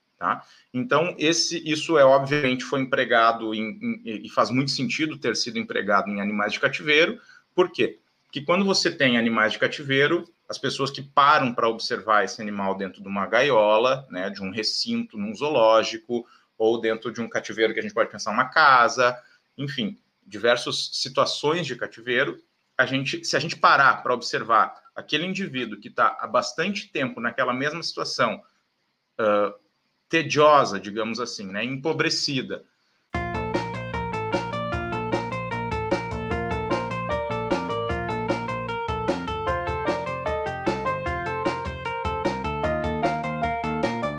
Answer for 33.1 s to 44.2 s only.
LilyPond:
<<
  \new Staff \with { instrumentName = "Upright piano" } { \time 4/4 \key bes \major \tempo 4 = 152 r1 | r1 | bes'4 c''4 d''4. bes'8~ | bes'2.~ bes'8 r8 |
c''4 d''4 ees''4. c''8~ | c''2.~ c''8 r8 | ees''4 f''4 f''4. d''8 | }
  \new Staff \with { instrumentName = "Clean electric guitar" } { \time 4/4 \key bes \major f'8 a'8 bes'8 c''8 bes'8 a'8 bes'8 d''8 | f'8 a'8 bes'8 c''8 bes'8 a'8 bes'8 a'8 | f'8 a'8 bes'8 c''8 bes'8 a'8 bes'8 d''8 | f'8 a'8 bes'8 c''8 bes'8 a'8 bes'8 a'8 |
f'8 a'8 bes'8 c''8 a'8 g'8 a'8 c''8 | f'8 a'8 bes'8 c''8 bes'8 a'8 bes'8 a'8 | f'8 a'8 bes'8 c''8 bes'8 a'8 bes'8 d''8 | }
  \new Staff \with { instrumentName = "Picked electric bass" } { \clef bass \time 4/4 \key bes \major bes,,8 bes,,8 bes,,8 bes,,8 bes,,8 a,,8 bes,,8 bes,,8 | bes,,8 bes,,8 bes,,8 bes,,8 bes,,8 a,,8 bes,,8 bes,,8 | bes,,8 bes,,8 bes,,8 bes,,8. r16 bes,,8 f,8 a,,8 | bes,,8 bes,,8 bes,,8 bes,,8. r16 bes,,8 f,8 g,,8 |
f,,8 f,,8 f,,8 f,,8. r16 f,,8 c,8 g,,8 | f,,8 f,,8 f,,8 f,,8. r16 f,,8 c,8 d,8 | ees,8 ees,8 ees,8 ees,8. r16 ees,8 bes,8 d,8 | }
  \new DrumStaff \with { instrumentName = "Drums" } \drummode { \time 4/4 <hh bd>8 <hh bd>8 <hh sn>8 hh8 <hh bd>8 hh8 <hh sn>8 hh8 | <hh bd>8 hh8 <hh sn>8 hh8 hh8 <hh bd>8 <hh sn>8 <hh bd>8 | <hh bd>8 <hh bd>8 <hh sn>8 hh8 <hh bd>8 hh8 <hh sn>8 hh8 | <hh bd>8 hh8 <hh sn>8 hh8 hh8 <hh bd>8 <hh sn>8 <hh bd>8 |
<hh bd>8 <hh bd>8 <hh sn>8 hh8 <hh bd>8 hh8 <hh sn>8 hh8 | <hh bd>8 hh8 <hh sn>8 <hh bd>8 hh8 <hh bd>8 <hh sn>8 <hh bd>8 | <hh bd>8 <hh bd>8 <hh sn>8 hh8 <hh bd>8 hh8 <hh sn>8 hh8 | }
>>